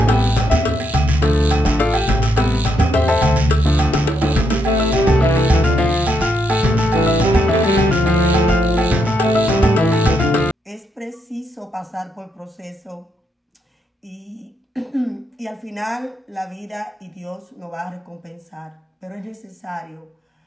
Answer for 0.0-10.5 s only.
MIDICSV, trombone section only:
0, 0, Header, 1, 2, 480
1, 0, Start_track
1, 0, Key_signature, 0, "minor"
1, 0, Tempo, 284765
1, 148, Time_signature, 4, 2, 24, 8
1, 17716, End_track
2, 0, Start_track
2, 0, Title_t, "Trombone section"
2, 0, Program_c, 0, 61
2, 7844, Note_on_c, 0, 57, 112
2, 7853, Note_on_c, 0, 48, 92
2, 8282, Note_off_c, 0, 57, 0
2, 8287, Note_off_c, 0, 48, 0
2, 8310, Note_on_c, 0, 55, 105
2, 8342, Note_on_c, 0, 48, 83
2, 8755, Note_off_c, 0, 55, 0
2, 8765, Note_on_c, 0, 52, 95
2, 8772, Note_off_c, 0, 48, 0
2, 8796, Note_on_c, 0, 43, 79
2, 9221, Note_off_c, 0, 52, 0
2, 9238, Note_off_c, 0, 43, 0
2, 9246, Note_on_c, 0, 52, 90
2, 9268, Note_on_c, 0, 43, 72
2, 9478, Note_off_c, 0, 52, 0
2, 9490, Note_off_c, 0, 43, 0
2, 9497, Note_on_c, 0, 50, 88
2, 9514, Note_on_c, 0, 41, 70
2, 9947, Note_off_c, 0, 50, 0
2, 9956, Note_off_c, 0, 41, 0
2, 11675, Note_on_c, 0, 52, 110
2, 11681, Note_on_c, 0, 43, 90
2, 12116, Note_off_c, 0, 52, 0
2, 12119, Note_off_c, 0, 43, 0
2, 12175, Note_on_c, 0, 55, 110
2, 12181, Note_on_c, 0, 48, 88
2, 12607, Note_off_c, 0, 55, 0
2, 12610, Note_off_c, 0, 48, 0
2, 12634, Note_on_c, 0, 48, 92
2, 12641, Note_on_c, 0, 57, 112
2, 12853, Note_off_c, 0, 48, 0
2, 12856, Note_off_c, 0, 57, 0
2, 12873, Note_on_c, 0, 55, 117
2, 12879, Note_on_c, 0, 47, 83
2, 13316, Note_off_c, 0, 55, 0
2, 13319, Note_off_c, 0, 47, 0
2, 13334, Note_on_c, 0, 53, 120
2, 13346, Note_on_c, 0, 45, 98
2, 15193, Note_off_c, 0, 53, 0
2, 15199, Note_off_c, 0, 45, 0
2, 15499, Note_on_c, 0, 57, 108
2, 15511, Note_on_c, 0, 48, 85
2, 15949, Note_off_c, 0, 57, 0
2, 15956, Note_off_c, 0, 48, 0
2, 15980, Note_on_c, 0, 55, 99
2, 15990, Note_on_c, 0, 48, 82
2, 16431, Note_off_c, 0, 55, 0
2, 16436, Note_off_c, 0, 48, 0
2, 16468, Note_on_c, 0, 52, 102
2, 16488, Note_on_c, 0, 43, 75
2, 16915, Note_off_c, 0, 52, 0
2, 16926, Note_off_c, 0, 43, 0
2, 16947, Note_on_c, 0, 52, 85
2, 16967, Note_on_c, 0, 43, 66
2, 17056, Note_off_c, 0, 52, 0
2, 17071, Note_off_c, 0, 43, 0
2, 17192, Note_on_c, 0, 50, 92
2, 17204, Note_on_c, 0, 41, 67
2, 17638, Note_off_c, 0, 50, 0
2, 17645, Note_off_c, 0, 41, 0
2, 17716, End_track
0, 0, End_of_file